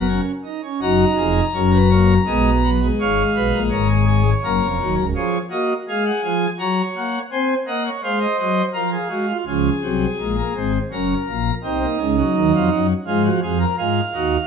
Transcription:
0.00 0.20 F#1 medium
0.00 0.20 F#2 medium
0.00 0.21 A#4 medium
0.00 0.20 F#5 medium
0.09 0.32 C#4 medium
0.45 0.61 D#4 medium
0.64 0.80 C#4 medium
0.82 1.05 F#1 medium
0.82 1.05 F#2 medium
0.82 1.45 D#4 medium
0.82 1.05 F#4 medium
0.82 2.70 A#5 medium
1.17 1.41 F1 medium
1.17 1.41 F2 medium
1.17 1.40 G#4 medium
1.54 2.18 F#1 medium
1.54 2.18 F#2 medium
1.54 1.78 C#4 medium
1.54 1.71 A#4 medium
1.73 1.89 B4 medium
1.90 2.14 A#3 medium
1.90 2.14 C#5 medium
2.27 2.90 B1 medium
2.27 2.90 B2 medium
2.27 2.50 G#3 medium
2.27 2.50 D#5 medium
2.64 2.80 F#3 medium
2.64 2.87 B4 medium
2.83 4.22 G#3 medium
3.00 3.23 G#1 medium
3.00 3.23 G#2 medium
3.00 3.23 C#5 medium
3.00 3.63 F5 medium
3.36 3.52 B1 medium
3.36 3.52 B2 medium
3.36 3.59 B4 medium
3.54 3.70 A#1 medium
3.54 3.70 A#2 medium
3.70 4.33 G#1 medium
3.70 4.33 G#2 medium
3.70 3.87 A#4 medium
3.70 4.95 C#5 medium
3.89 4.05 G#4 medium
4.07 4.30 G#4 medium
4.44 4.60 F#1 medium
4.44 4.60 F#2 medium
4.44 4.67 A#3 medium
4.44 5.06 A#4 medium
4.63 4.78 F1 medium
4.63 4.78 F2 medium
4.81 4.96 D#1 medium
4.81 4.96 D#2 medium
4.81 5.03 F#3 medium
4.98 5.14 C#1 medium
4.98 5.14 C#2 medium
5.15 5.38 F3 medium
5.15 5.38 G#4 medium
5.15 5.38 C#5 medium
5.50 5.73 A#3 medium
5.50 5.73 F#4 medium
5.50 5.74 D#5 medium
5.88 6.11 G#3 medium
5.88 6.50 G#4 medium
5.88 6.04 F5 medium
6.06 6.22 F#5 medium
6.24 6.46 F3 medium
6.24 6.46 G#5 loud
6.59 6.82 F#3 medium
6.59 7.21 C#5 medium
6.59 6.82 A#5 loud
6.96 7.18 A#3 medium
6.96 7.19 F#5 medium
7.32 7.54 C4 medium
7.32 7.54 C5 medium
7.32 7.54 G#5 loud
7.67 7.89 A#3 medium
7.67 7.83 D#5 medium
7.67 7.90 F#5 medium
7.86 8.01 C#5 medium
8.03 8.26 G#3 medium
8.03 8.65 C5 medium
8.03 8.19 F5 medium
8.21 8.37 D#5 loud
8.39 8.62 F#3 medium
8.39 8.62 D#5 loud
8.74 8.97 F3 medium
8.74 8.90 A#4 medium
8.74 9.37 F5 medium
8.92 9.08 G#4 medium
9.09 9.32 G#3 medium
9.09 9.26 F#4 medium
9.29 9.45 F4 medium
9.46 9.69 C#2 medium
9.46 9.70 C#3 medium
9.46 9.70 F3 medium
9.46 10.72 G#4 medium
9.83 10.06 C2 medium
9.83 10.06 C3 medium
9.83 10.06 F#3 medium
10.20 10.42 A#1 medium
10.20 10.42 A#2 medium
10.20 10.36 G#3 medium
10.38 10.53 A#3 medium
10.55 10.78 G#1 medium
10.55 10.78 G#2 medium
10.55 10.78 C4 medium
10.92 11.14 F#1 medium
10.92 11.14 F#2 medium
10.92 11.14 C#4 medium
10.92 11.54 A#4 medium
11.29 11.51 A#1 medium
11.29 11.51 A#2 medium
11.29 11.51 A#3 medium
11.64 11.86 C2 medium
11.64 11.86 C3 medium
11.64 11.79 C4 medium
11.64 12.87 D#4 medium
11.82 11.98 A#3 medium
12.00 12.22 C#2 medium
12.00 12.22 C#3 medium
12.00 12.15 G#3 medium
12.18 12.69 F#3 medium
12.36 12.51 D#2 medium
12.36 12.51 D#3 medium
12.55 12.69 F2 medium
12.55 12.70 F3 medium
12.71 12.94 F#2 loud
12.71 12.93 F#3 medium
13.07 13.29 G#2 medium
13.07 13.41 F3 medium
13.07 13.29 G#3 medium
13.07 13.22 F4 medium
13.25 13.40 F#4 medium
13.43 13.65 F2 medium
13.43 13.65 F3 medium
13.43 13.58 G#4 medium
13.60 13.75 A#4 medium
13.78 14.00 G#2 medium
13.78 14.00 G#3 medium
13.78 14.00 F4 loud
13.78 14.47 F5 medium
14.14 14.37 D#2 medium
14.14 14.36 D#3 medium
14.14 14.37 F#4 medium

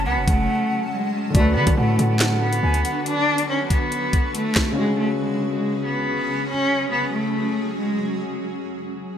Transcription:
0.00 1.33 F#3 medium
0.00 1.33 C#4 medium
0.00 1.33 A5 medium
0.06 0.18 C#2 loud
0.06 0.23 B3 medium
0.06 1.10 F#5 loud
0.17 0.27 F#1 loud
0.28 0.48 F#1 loud
0.28 0.88 A3 medium
0.28 kick loud
0.28 closed hi-hat medium
0.92 1.32 G#3 medium
1.30 4.71 D3 medium
1.30 4.73 D4 medium
1.34 1.58 D2 loud
1.34 4.74 D3 medium
1.34 1.52 A3 loud
1.34 4.74 D4 medium
1.34 6.45 F#4 medium
1.34 4.74 F#4 medium
1.34 4.74 B4 medium
1.34 1.75 D5 loud
1.34 kick loud
1.34 closed hi-hat medium
1.40 4.76 B4 medium
1.56 1.66 D3 loud
1.56 1.73 B3 medium
1.67 1.77 D3 loud
1.67 kick loud
1.67 closed hi-hat medium
1.77 1.98 A2 loud
1.77 2.08 A3 medium
1.77 1.98 F#5 medium
1.99 2.61 A2 loud
1.99 2.60 F#5 medium
1.99 closed hi-hat medium
2.09 2.40 A3 medium
2.20 snare loud
2.20 clap loud
2.20 closed hi-hat medium
2.42 3.02 B3 medium
2.53 closed hi-hat medium
2.63 2.84 D2 loud
2.63 2.84 G#5 medium
2.74 closed hi-hat medium
2.85 3.05 F#5 medium
2.85 closed hi-hat medium
3.06 3.46 D4 loud
3.06 closed hi-hat medium
3.38 closed hi-hat medium
3.49 3.66 C#4 medium
3.70 4.31 B3 medium
3.70 kick medium
3.70 closed hi-hat medium
3.92 closed hi-hat medium
4.13 kick medium
4.13 closed hi-hat medium
4.35 4.75 A3 medium
4.35 closed hi-hat medium
4.55 kick loud
4.55 cross-stick medium
4.55 snare loud
4.55 clap medium
4.55 closed hi-hat medium
4.72 6.43 C#3 medium
4.72 6.44 C#4 medium
4.77 6.47 C#3 medium
4.77 4.95 G#3 loud
4.77 8.17 C#4 medium
4.77 6.46 F#4 medium
4.77 8.17 G#4 medium
4.82 6.48 G#4 medium
4.99 5.16 A3 medium
5.20 5.50 G#3 medium
5.53 5.83 G#3 medium
5.85 6.45 B3 medium
6.49 8.19 F#3 medium
6.49 6.89 C#4 loud
6.49 8.19 F#4 medium
6.92 7.09 B3 medium
7.13 7.74 A3 medium
7.78 8.18 G#3 medium

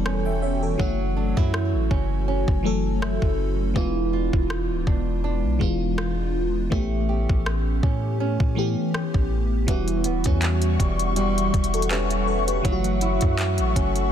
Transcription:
0.00 0.76 E1 loud
0.00 0.69 E3 medium
0.00 0.83 E3 medium
0.00 0.69 G3 medium
0.00 0.79 G3 medium
0.00 0.69 B3 medium
0.00 0.70 C#4 medium
0.00 0.63 A4 medium
0.06 1.20 C#4 medium
0.06 cross-stick loud
0.25 0.41 E5 medium
0.25 0.42 G5 medium
0.42 0.61 C#5 medium
0.42 0.61 E5 medium
0.63 0.98 A4 medium
0.63 0.98 C#5 medium
0.78 1.34 F#1 loud
0.78 2.13 E3 medium
0.78 2.14 F#3 medium
0.78 3.76 F#3 medium
0.78 2.14 A3 medium
0.78 2.15 C#4 medium
0.78 2.15 F#4 medium
0.78 kick loud
1.17 1.37 D4 medium
1.37 1.75 F#2 loud
1.37 3.01 E4 medium
1.37 kick medium
1.54 cross-stick loud
1.74 1.90 A1 medium
1.91 2.46 F#1 loud
1.91 2.27 C#4 medium
1.91 kick medium
2.28 3.84 C#4 medium
2.48 3.19 F#1 loud
2.48 kick loud
2.63 3.65 E3 medium
2.63 3.65 F#3 medium
2.63 3.66 A3 medium
2.63 3.66 C#4 medium
2.63 3.67 A4 medium
3.02 4.13 E4 medium
3.02 cross-stick loud
3.22 3.74 F#1 loud
3.22 kick medium
3.74 4.30 E1 loud
3.74 5.10 E3 medium
3.74 7.26 E3 medium
3.74 5.10 G#3 medium
3.74 5.11 B3 medium
3.74 5.11 D4 medium
3.74 5.11 F4 medium
3.74 kick loud
4.13 5.97 F4 medium
4.33 4.71 E1 loud
4.33 kick medium
4.50 cross-stick loud
4.70 4.86 D1 medium
4.87 5.45 E1 loud
4.87 5.23 D4 medium
4.87 kick medium
5.24 6.80 D4 medium
5.44 5.60 B1 loud
5.59 6.68 E1 loud
5.59 6.61 E3 medium
5.59 6.62 G#3 medium
5.59 6.62 B3 medium
5.59 6.62 D4 medium
5.59 6.63 F4 medium
5.59 kick medium
5.98 6.80 F4 medium
5.98 cross-stick loud
6.70 7.27 A1 loud
6.70 8.06 E3 medium
6.70 8.06 A3 medium
6.70 9.68 A3 medium
6.70 8.07 B3 medium
6.70 8.07 C#4 medium
6.70 8.08 G4 medium
6.70 kick loud
7.09 8.94 G4 medium
7.29 7.81 A1 loud
7.29 kick medium
7.46 cross-stick loud
7.83 8.38 A2 medium
7.83 8.20 C#4 medium
7.83 kick medium
8.20 10.05 C#4 medium
8.40 8.76 A2 loud
8.40 kick loud
8.55 9.57 E3 medium
8.55 9.58 A3 medium
8.55 9.58 B3 medium
8.55 9.59 C#4 medium
8.55 9.59 G4 medium
8.94 10.29 G4 medium
8.94 cross-stick loud
9.14 9.66 A1 loud
9.14 kick medium
9.67 11.02 E3 medium
9.67 12.68 E3 medium
9.67 11.03 G3 medium
9.67 12.62 G3 medium
9.67 11.03 B3 medium
9.67 11.04 C#4 medium
9.67 11.04 F#4 medium
9.67 14.12 E5 medium
9.67 14.12 F#5 medium
9.67 12.62 C#6 medium
9.67 kick loud
9.67 closed hi-hat medium
9.88 closed hi-hat soft
10.04 10.24 D1 medium
10.04 10.26 B3 medium
10.04 closed hi-hat medium
10.24 10.78 E2 loud
10.24 11.89 C#4 medium
10.24 kick medium
10.24 closed hi-hat medium
10.42 clap loud
10.42 closed hi-hat medium
10.62 closed hi-hat soft
10.80 11.51 E1 loud
10.80 11.15 G3 medium
10.80 kick medium
10.80 closed hi-hat medium
10.99 closed hi-hat soft
11.16 12.64 G3 medium
11.16 closed hi-hat medium
11.38 closed hi-hat soft
11.54 12.61 E1 loud
11.54 kick medium
11.54 closed hi-hat soft
11.64 closed hi-hat medium
11.74 11.90 F#4 medium
11.74 11.90 A4 medium
11.74 closed hi-hat medium
11.82 closed hi-hat medium
11.90 13.75 C#4 medium
11.90 12.26 G4 medium
11.90 12.26 B4 medium
11.90 clap loud
11.90 closed hi-hat medium
12.10 closed hi-hat medium
12.27 12.47 A4 medium
12.27 12.46 C#5 medium
12.47 12.83 G4 medium
12.47 12.83 B4 medium
12.47 closed hi-hat medium
12.63 13.19 F#1 loud
12.63 13.98 E3 medium
12.63 13.99 F#3 medium
12.63 14.12 F#3 medium
12.63 13.99 A3 medium
12.63 14.00 C#4 medium
12.63 12.72 F4 medium
12.63 14.12 A4 medium
12.63 14.12 C#6 medium
12.63 kick loud
12.63 closed hi-hat medium
12.72 14.03 F#4 medium
12.84 closed hi-hat soft
13.01 14.12 E4 medium
13.01 closed hi-hat medium
13.21 13.60 F#2 loud
13.21 kick medium
13.21 closed hi-hat medium
13.38 clap loud
13.38 closed hi-hat medium
13.58 13.75 A1 medium
13.58 closed hi-hat soft
13.76 14.12 F#1 loud
13.76 14.12 C#4 medium
13.76 kick medium
13.76 closed hi-hat medium
13.96 closed hi-hat soft

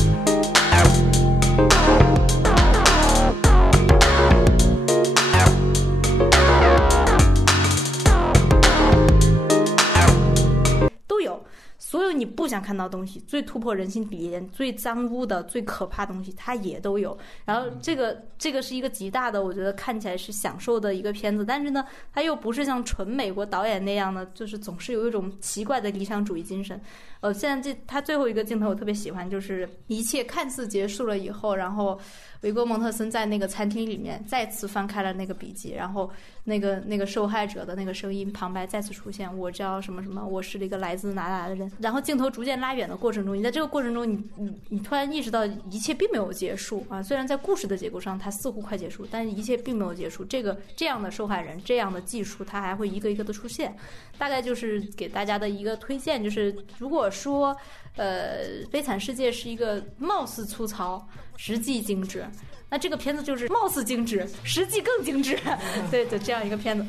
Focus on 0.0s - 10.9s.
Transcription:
0.00 0.12 G#1 medium
0.00 3.40 D#3 medium
0.00 3.40 G#3 medium
0.00 5.71 F4 medium
0.00 3.40 G5 medium
0.00 impact medium
0.27 0.41 D#4 medium
0.27 0.41 G4 medium
0.27 0.41 G#4 medium
0.27 0.41 D#5 loud
0.27 closed hi-hat medium
0.43 closed hi-hat soft
0.56 clap loud
0.56 closed hi-hat medium
0.72 0.83 F2 loud
0.72 closed hi-hat soft
0.75 closed hi-hat soft
0.78 closed hi-hat medium
0.80 closed hi-hat soft
0.85 1.69 F1 loud
0.85 closed hi-hat medium
0.90 closed hi-hat soft
0.94 closed hi-hat soft
1.13 closed hi-hat medium
1.42 cross-stick medium
1.42 closed hi-hat medium
1.58 1.69 D#4 medium
1.58 1.69 G4 medium
1.58 1.69 G#4 medium
1.58 1.69 C5 loud
1.71 1.98 D#1 loud
1.71 clap loud
1.71 closed hi-hat medium
1.87 1.98 D#4 medium
1.87 1.98 G4 medium
1.87 1.98 G#4 medium
1.87 1.98 C5 loud
2.00 2.42 F1 loud
2.00 2.14 D#4 medium
2.00 2.14 G4 medium
2.00 2.14 G#4 medium
2.00 2.14 F5 medium
2.16 kick medium
2.29 closed hi-hat medium
2.45 2.71 F1 loud
2.45 closed hi-hat soft
2.58 kick loud
2.58 clap medium
2.74 2.85 F1 loud
2.74 closed hi-hat soft
2.86 3.29 D#1 loud
2.86 clap loud
2.86 closed hi-hat medium
3.03 closed hi-hat medium
3.09 closed hi-hat medium
3.15 closed hi-hat medium
3.44 3.71 F#1 medium
3.44 8.02 C#3 medium
3.44 8.02 A#3 medium
3.44 8.02 F#4 loud
3.44 kick loud
3.44 closed hi-hat medium
3.73 3.87 F#1 loud
3.73 cross-stick medium
3.73 closed hi-hat medium
3.89 4.00 F#1 loud
3.89 4.08 F4 loud
3.89 4.08 G#4 medium
3.89 4.08 A#4 medium
3.89 4.08 C#5 loud
3.89 kick loud
4.02 4.29 C#2 loud
4.02 clap loud
4.02 closed hi-hat medium
4.18 4.29 F4 medium
4.18 4.29 G#4 medium
4.18 4.29 A#4 medium
4.18 4.29 C#5 medium
4.31 4.73 A#1 loud
4.31 4.45 F4 medium
4.31 4.45 G#4 medium
4.31 4.45 A#4 medium
4.31 4.45 C#5 loud
4.31 kick medium
4.47 kick loud
4.59 closed hi-hat medium
4.88 5.02 F4 loud
4.88 5.02 G#4 medium
4.88 5.02 A#4 medium
4.88 5.02 D#5 loud
4.88 closed hi-hat medium
5.05 closed hi-hat soft
5.17 clap loud
5.17 closed hi-hat medium
5.33 5.44 F#2 loud
5.33 closed hi-hat medium
5.40 closed hi-hat medium
5.46 6.31 F#1 loud
5.46 closed hi-hat medium
5.75 8.03 D#4 medium
5.75 closed hi-hat medium
6.04 cross-stick medium
6.04 closed hi-hat medium
6.20 6.31 F4 medium
6.20 6.31 G#4 medium
6.20 6.31 A#4 medium
6.20 6.31 C#5 medium
6.33 6.59 C#2 loud
6.33 clap loud
6.33 closed hi-hat medium
6.49 6.60 F4 medium
6.49 6.60 G#4 medium
6.49 6.60 A#4 medium
6.49 6.60 C#5 loud
6.61 7.04 C#2 medium
6.61 6.75 F4 medium
6.61 6.75 G#4 medium
6.61 6.75 A#4 medium
6.61 6.75 F5 medium
6.78 kick medium
6.90 closed hi-hat medium
7.07 7.17 F#1 loud
7.07 closed hi-hat soft
7.19 7.75 F#2 loud
7.19 kick loud
7.19 closed hi-hat medium
7.36 closed hi-hat soft
7.48 clap loud
7.48 closed hi-hat medium
7.64 cross-stick medium
7.64 closed hi-hat soft
7.71 closed hi-hat medium
7.77 closed hi-hat medium
7.85 closed hi-hat medium
7.93 closed hi-hat soft
8.00 closed hi-hat soft
8.05 8.33 F1 loud
8.05 10.88 D#3 medium
8.05 10.88 G#3 medium
8.05 10.34 F4 medium
8.05 10.88 G4 loud
8.05 kick loud
8.05 closed hi-hat medium
8.35 8.48 F1 medium
8.35 cross-stick soft
8.35 closed hi-hat medium
8.51 8.61 F1 loud
8.51 8.69 D#4 medium
8.51 8.69 G4 medium
8.51 8.69 G#4 medium
8.51 8.69 C5 loud
8.51 kick loud
8.64 8.90 D#1 loud
8.64 clap loud
8.64 closed hi-hat medium
8.80 8.90 D#4 medium
8.80 8.90 G4 medium
8.80 8.90 G#4 medium
8.80 8.90 C5 medium
8.92 9.35 G#1 loud
8.92 9.06 D#4 medium
8.92 9.06 G4 medium
8.92 9.06 G#4 medium
8.92 9.06 C5 medium
8.92 kick medium
9.09 kick loud
9.21 closed hi-hat medium
9.50 9.64 D#4 medium
9.50 9.64 G4 medium
9.50 9.64 G#4 medium
9.50 9.64 D#5 loud
9.50 closed hi-hat medium
9.66 closed hi-hat soft
9.79 clap loud
9.79 closed hi-hat medium
9.95 10.06 F2 loud
9.95 closed hi-hat soft
10.01 closed hi-hat medium
10.08 10.88 F1 loud
10.08 closed hi-hat medium
10.36 10.88 D#4 medium
10.36 closed hi-hat medium
10.65 cross-stick medium
10.65 closed hi-hat medium
10.81 10.88 D#4 medium
10.81 10.88 G4 medium
10.81 10.88 G#4 medium
10.81 10.88 C5 loud

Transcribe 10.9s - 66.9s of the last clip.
都有。所有你不想看到东西，最突破人性底线、最脏污的、最可怕东西，它也都有。然后这个这个是一个极大的，我觉得看起来是享受的一个片子，但是呢，它又不是像纯美国导演那样的，就是总是有一种奇怪的理想主义精神。呃，现在这他最后一个镜头我特别喜欢，就是一切看似结束了以后，然后。维戈蒙特森在那个餐厅里面再次翻开了那个笔记，然后那个那个受害者的那个声音旁白再次出现：“我叫什么什么，我是一个来自哪哪的人。”然后镜头逐渐拉远的过程中，你在这个过程中，你你你突然意识到一切并没有结束啊！虽然在故事的结构上它似乎快结束，但是一切并没有结束。这个这样的受害人，这样的技术，它还会一个一个的出现。大概就是给大家的一个推荐，就是如果说。呃，悲惨世界是一个貌似粗糙，实际精致。那这个片子就是貌似精致，实际更精致。对对，这样一个片子。